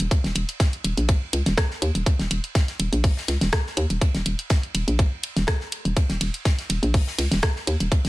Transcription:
0.00 closed hi-hat soft
0.00 ride soft
0.11 kick loud
0.11 closed hi-hat medium
0.11 ride medium
0.24 0.32 D#1 loud
0.24 snare soft
0.24 closed hi-hat soft
0.35 0.44 D#1 medium
0.35 closed hi-hat loud
0.35 ride medium
0.49 closed hi-hat soft
0.60 kick loud
0.60 snare loud
0.60 closed hi-hat medium
0.60 ride medium
0.73 closed hi-hat soft
0.84 0.93 D#1 medium
0.84 closed hi-hat loud
0.84 ride medium
0.97 1.14 A#1 medium
0.97 closed hi-hat soft
1.09 kick loud
1.09 closed hi-hat medium
1.09 ride loud
1.33 1.42 C#2 medium
1.33 closed hi-hat loud
1.33 ride medium
1.46 1.54 D#1 loud
1.46 snare soft
1.46 closed hi-hat soft
1.57 kick loud
1.57 cross-stick loud
1.57 snare loud
1.57 closed hi-hat medium
1.57 ride medium
1.71 snare medium
1.82 1.91 D#2 loud
1.82 closed hi-hat loud
1.82 ride medium
1.95 2.03 D#1 medium
1.95 closed hi-hat soft
2.06 kick loud
2.06 closed hi-hat medium
2.06 ride medium
2.19 2.27 D#1 loud
2.19 snare medium
2.19 closed hi-hat soft
2.31 2.40 D#1 medium
2.31 closed hi-hat medium
2.31 ride medium
2.44 closed hi-hat soft
2.55 kick loud
2.55 snare loud
2.55 closed hi-hat medium
2.55 ride medium
2.68 snare soft
2.68 closed hi-hat soft
2.79 2.88 D#1 medium
2.79 closed hi-hat loud
2.79 ride medium
2.93 3.09 A#1 medium
2.93 closed hi-hat soft
2.93 ride soft
3.04 kick loud
3.04 closed hi-hat medium
3.04 open hi-hat medium
3.17 snare medium
3.28 3.37 C#2 medium
3.28 snare soft
3.28 closed hi-hat loud
3.28 ride medium
3.41 3.49 D#1 loud
3.41 snare medium
3.41 closed hi-hat soft
3.52 kick loud
3.52 cross-stick loud
3.52 snare loud
3.52 closed hi-hat medium
3.52 ride medium
3.67 snare medium
3.77 3.86 D#2 loud
3.77 closed hi-hat loud
3.77 ride medium
3.90 3.98 D#1 medium
3.90 closed hi-hat soft
3.90 ride soft
4.01 kick loud
4.01 closed hi-hat medium
4.01 ride medium
4.14 4.22 D#1 loud
4.14 snare medium
4.14 closed hi-hat soft
4.26 4.35 D#1 medium
4.26 closed hi-hat loud
4.26 ride medium
4.39 closed hi-hat soft
4.50 kick loud
4.50 snare loud
4.50 closed hi-hat soft
4.50 ride medium
4.63 closed hi-hat soft
4.74 4.84 D#1 medium
4.74 closed hi-hat loud
4.74 ride medium
4.88 5.04 A#1 medium
4.88 closed hi-hat soft
4.99 kick loud
4.99 closed hi-hat medium
4.99 ride medium
5.23 closed hi-hat loud
5.23 ride medium
5.36 5.44 D#1 loud
5.36 snare soft
5.36 closed hi-hat soft
5.47 kick loud
5.47 cross-stick loud
5.47 snare loud
5.47 closed hi-hat medium
5.47 ride medium
5.60 snare medium
5.72 closed hi-hat loud
5.72 ride medium
5.85 5.93 D#1 medium
5.85 closed hi-hat soft
5.97 kick loud
5.97 closed hi-hat medium
5.97 ride loud
6.09 6.17 D#1 loud
6.09 snare medium
6.09 closed hi-hat soft
6.21 6.30 D#1 medium
6.21 closed hi-hat medium
6.21 ride medium
6.34 closed hi-hat soft
6.45 kick loud
6.45 snare loud
6.45 closed hi-hat medium
6.45 ride medium
6.59 snare soft
6.59 closed hi-hat soft
6.69 6.79 D#1 medium
6.69 closed hi-hat medium
6.69 ride medium
6.83 6.99 A#1 medium
6.83 closed hi-hat soft
6.83 ride soft
6.94 kick loud
6.94 closed hi-hat medium
6.94 open hi-hat medium
7.07 snare soft
7.18 7.27 C#2 medium
7.18 snare soft
7.18 closed hi-hat medium
7.18 ride medium
7.31 7.39 D#1 loud
7.31 snare medium
7.31 closed hi-hat soft
7.43 kick loud
7.43 cross-stick loud
7.43 snare loud
7.43 closed hi-hat medium
7.43 ride medium
7.56 snare medium
7.67 7.76 D#2 loud
7.67 closed hi-hat medium
7.67 ride medium
7.80 7.88 D#1 medium
7.80 closed hi-hat soft
7.80 ride soft
7.92 kick loud
7.92 closed hi-hat medium
7.92 ride loud
8.05 8.08 D#1 loud
8.05 snare medium
8.05 closed hi-hat soft

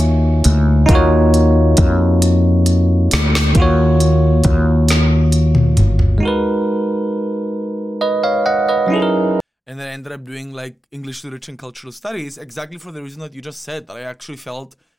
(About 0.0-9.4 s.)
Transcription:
0.00 0.41 D#2 medium
0.00 0.84 A#3 medium
0.00 0.83 D#4 medium
0.00 0.86 F4 medium
0.00 0.87 F#4 medium
0.00 0.91 C#5 medium
0.00 3.57 E5 medium
0.00 3.58 G#5 medium
0.44 0.85 D2 medium
0.44 closed hi-hat medium
0.86 1.74 D#2 loud
0.86 3.51 A#3 medium
0.86 3.50 D#4 medium
0.86 kick loud
0.86 closed hi-hat medium
0.90 3.52 F4 medium
0.90 3.54 F#4 medium
0.95 3.55 C#5 medium
1.34 closed hi-hat soft
1.77 3.08 F2 medium
1.77 kick medium
1.77 closed hi-hat medium
2.22 closed hi-hat medium
2.66 closed hi-hat soft
3.11 3.52 D2 medium
3.11 snare medium
3.11 closed hi-hat medium
3.35 snare medium
3.53 4.41 D#2 medium
3.53 6.17 D#3 medium
3.53 6.18 A#3 medium
3.53 kick loud
3.53 closed hi-hat medium
3.57 6.19 F4 medium
3.57 6.20 F#4 medium
3.62 6.21 C#5 medium
4.00 closed hi-hat medium
4.44 5.74 D#2 medium
4.44 kick medium
4.44 closed hi-hat soft
4.88 snare soft
4.88 closed hi-hat medium
5.32 closed hi-hat soft
5.55 mid tom medium
5.77 6.19 G1 medium
5.77 closed hi-hat soft
5.77 mid tom medium
5.99 floor tom medium
6.18 8.83 G#3 medium
6.18 8.84 D#4 soft
6.23 8.85 F#4 soft
6.23 7.98 A#4 medium
6.28 7.99 B4 medium
8.01 8.22 B4 soft
8.01 8.22 D#5 soft
8.23 8.44 C#5 soft
8.23 8.44 F5 soft
8.46 8.66 D#5 soft
8.46 8.66 F#5 medium
8.69 9.10 B4 soft
8.69 9.10 D#5 soft
8.86 9.40 F#3 soft
8.86 9.40 C#4 soft
8.86 9.40 D#4 soft
8.92 9.40 E4 medium
8.92 9.40 G#4 soft
8.92 8.99 A4 soft
9.02 9.40 A#4 medium

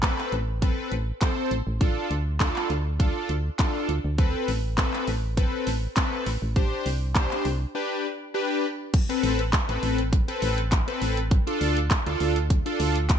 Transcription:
0.00 0.14 A1 medium
0.00 0.34 C4 loud
0.00 0.34 A4 medium
0.00 0.34 B4 loud
0.00 kick loud
0.00 clap loud
0.00 closed hi-hat medium
0.18 clap medium
0.32 0.74 A1 loud
0.32 closed hi-hat soft
0.62 0.94 C4 medium
0.62 0.94 A4 medium
0.62 0.94 B4 loud
0.62 kick loud
0.62 closed hi-hat medium
0.92 1.12 A1 medium
0.92 closed hi-hat medium
1.21 1.53 C4 loud
1.21 1.53 A4 medium
1.21 1.53 C5 loud
1.21 kick loud
1.21 clap loud
1.21 closed hi-hat medium
1.51 1.62 A1 medium
1.51 closed hi-hat medium
1.67 1.97 A1 medium
1.81 2.12 D4 loud
1.81 2.12 F4 medium
1.81 2.13 A4 loud
1.81 kick loud
1.81 closed hi-hat medium
2.10 2.52 D2 medium
2.10 closed hi-hat soft
2.40 2.72 D4 loud
2.40 2.72 F4 medium
2.40 2.72 A4 loud
2.40 kick loud
2.40 clap loud
2.40 closed hi-hat medium
2.56 clap medium
2.70 3.11 D2 loud
2.70 closed hi-hat medium
2.99 3.31 D4 medium
2.99 3.31 F4 medium
2.99 3.31 A4 loud
2.99 kick loud
2.99 closed hi-hat medium
3.29 3.50 D2 medium
3.29 closed hi-hat medium
3.59 3.91 D4 loud
3.59 3.91 F4 medium
3.59 3.91 A4 loud
3.59 kick loud
3.59 clap loud
3.59 closed hi-hat medium
3.89 4.00 D2 medium
3.89 closed hi-hat medium
4.04 4.35 D2 medium
4.18 4.50 C4 loud
4.18 4.50 A4 medium
4.18 4.50 B4 loud
4.18 kick loud
4.18 closed hi-hat medium
4.48 4.90 A1 medium
4.48 open hi-hat medium
4.78 5.09 C4 medium
4.78 5.10 A4 medium
4.78 5.10 B4 loud
4.78 kick loud
4.78 clap loud
4.78 closed hi-hat medium
4.94 clap medium
5.08 5.49 A1 loud
5.08 open hi-hat medium
5.37 5.69 C4 medium
5.37 5.69 A4 medium
5.37 5.69 B4 loud
5.37 kick loud
5.37 closed hi-hat medium
5.67 5.88 A1 medium
5.67 open hi-hat medium
5.96 6.28 C4 medium
5.96 6.28 A4 medium
5.96 6.29 B4 loud
5.96 kick loud
5.96 clap loud
5.96 closed hi-hat medium
6.26 6.37 A1 medium
6.26 open hi-hat medium
6.42 6.73 A1 medium
6.56 6.88 D4 loud
6.56 6.88 G4 medium
6.56 6.88 C5 loud
6.56 kick loud
6.56 closed hi-hat medium
6.86 7.27 C2 medium
6.86 open hi-hat medium
7.15 7.47 D4 loud
7.15 7.47 G4 medium
7.15 7.47 C5 loud
7.15 kick loud
7.15 clap loud
7.15 closed hi-hat medium
7.31 clap medium
7.45 7.66 C2 loud
7.45 open hi-hat medium
7.75 8.06 D4 medium
7.75 8.07 G4 medium
7.75 8.07 B4 loud
8.34 8.66 D4 loud
8.34 8.66 G4 medium
8.34 8.66 B4 loud
8.94 kick loud
8.94 closed hi-hat medium
8.94 crash loud
9.09 9.41 C4 medium
9.09 9.41 A4 medium
9.09 9.41 B4 loud
9.09 closed hi-hat medium
9.23 9.55 A1 medium
9.23 open hi-hat medium
9.39 closed hi-hat medium
9.53 kick loud
9.53 clap loud
9.53 closed hi-hat medium
9.69 9.79 A1 medium
9.69 10.00 C4 medium
9.69 10.00 A4 medium
9.69 10.00 B4 medium
9.69 closed hi-hat medium
9.83 10.24 A1 loud
9.83 open hi-hat medium
9.98 closed hi-hat medium
10.13 kick loud
10.13 closed hi-hat medium
10.28 10.60 C4 medium
10.28 10.60 A4 medium
10.28 10.60 B4 loud
10.28 closed hi-hat medium
10.42 10.84 A1 loud
10.42 open hi-hat medium
10.58 closed hi-hat medium
10.72 kick loud
10.72 clap loud
10.72 closed hi-hat medium
10.87 11.19 C4 medium
10.87 11.19 A4 medium
10.87 11.19 B4 loud
10.87 closed hi-hat medium
11.02 11.43 A1 medium
11.02 open hi-hat medium
11.17 closed hi-hat medium
11.31 kick loud
11.31 closed hi-hat medium
11.47 11.78 D4 loud
11.47 11.79 F4 medium
11.47 11.79 A4 loud
11.47 closed hi-hat medium
11.61 11.93 D2 medium
11.61 open hi-hat medium
11.77 closed hi-hat medium
11.91 kick loud
11.91 clap loud
11.91 closed hi-hat medium
12.06 12.16 D2 medium
12.06 12.38 D4 medium
12.06 12.38 F4 medium
12.06 12.38 A4 loud
12.06 closed hi-hat medium
12.20 12.62 D2 loud
12.20 open hi-hat medium
12.36 closed hi-hat medium
12.50 kick loud
12.50 closed hi-hat medium
12.66 12.97 D4 medium
12.66 12.97 F4 medium
12.66 12.98 A4 loud
12.66 closed hi-hat medium
12.80 13.19 D2 loud
12.80 open hi-hat medium
12.96 closed hi-hat medium
13.09 kick loud
13.09 clap loud
13.09 closed hi-hat medium

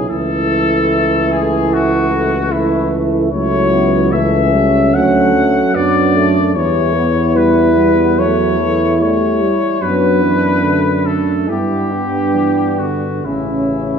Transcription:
0.00 0.10 B1 soft
0.09 3.29 C#2 soft
0.09 2.48 E3 medium
0.09 2.48 A3 medium
0.09 2.35 E4 medium
0.09 1.29 A4 medium
1.31 1.72 G#4 medium
1.73 2.53 F#4 medium
2.52 3.32 E3 medium
2.52 3.31 A3 medium
2.52 2.92 E4 medium
2.52 3.31 E4 medium
3.32 4.95 C#2 medium
3.32 4.14 F#3 medium
3.32 3.69 A3 medium
3.32 4.09 E4 medium
3.32 4.08 C#5 medium
3.73 4.13 B3 medium
4.11 4.55 E3 medium
4.11 4.92 A3 medium
4.11 5.74 C#4 medium
4.11 4.93 E5 medium
4.54 4.93 G3 medium
4.94 5.59 D2 medium
4.94 5.34 F#3 medium
4.94 5.73 A3 medium
4.94 5.74 F#5 medium
5.35 6.38 F#3 medium
5.74 6.57 F#2 medium
5.74 6.15 B3 medium
5.74 6.55 D4 medium
5.74 6.54 D5 medium
6.15 6.54 A3 medium
6.54 9.56 E2 medium
6.54 7.37 E3 medium
6.54 6.93 G3 medium
6.54 9.78 E4 medium
6.54 7.33 C#5 medium
6.95 8.19 B3 medium
7.36 7.77 G3 medium
7.36 8.19 B4 medium
7.78 8.20 G3 medium
8.18 8.58 F#3 medium
8.18 9.00 A3 medium
8.18 9.00 C#5 medium
8.59 9.03 E3 medium
9.00 9.66 G3 medium
9.00 9.43 A3 soft
9.00 9.81 C#5 medium
9.42 9.83 G3 soft
9.81 11.51 F#2 soft
9.81 10.23 F#3 soft
9.81 10.63 B3 soft
9.81 11.45 D4 medium
9.81 11.06 B4 medium
10.22 10.66 E3 soft
10.64 11.20 D3 soft
10.64 11.06 A3 soft
11.06 11.48 A3 soft
11.06 11.48 A4 medium
11.48 13.24 G2 soft
11.48 12.37 G3 soft
11.48 13.21 B3 soft
11.48 11.92 E4 soft
11.48 12.79 G4 medium
11.91 13.08 D4 soft
12.35 12.81 E3 soft
12.79 13.27 D3 soft
12.79 13.25 F#4 medium
13.25 13.99 A1 soft
13.25 13.99 C#3 soft
13.25 13.99 C#4 soft
13.25 13.99 E4 medium

